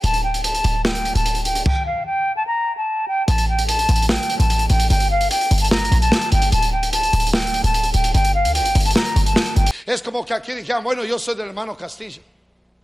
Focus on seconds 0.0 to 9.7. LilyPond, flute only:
\new Staff \with { instrumentName = "Flute" } { \time 4/4 \key g \dorian \tempo 4 = 148 a''8 g''8 a''4 g''8. a''8. g''8 | g''8 f''8 g''8. a''16 bes''8. a''8. g''8 | a''8 g''8 a''4 g''8. a''8. g''8 | g''8 f''8 g''8. a''16 bes''8. a''8. g''8 |
a''8 g''8 a''4 g''8. a''8. g''8 | g''8 f''8 g''8. a''16 bes''8. a''8. g''8 | }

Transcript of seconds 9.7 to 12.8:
Es como que aquí dijeran, bueno, yo soy del hermano Castillo.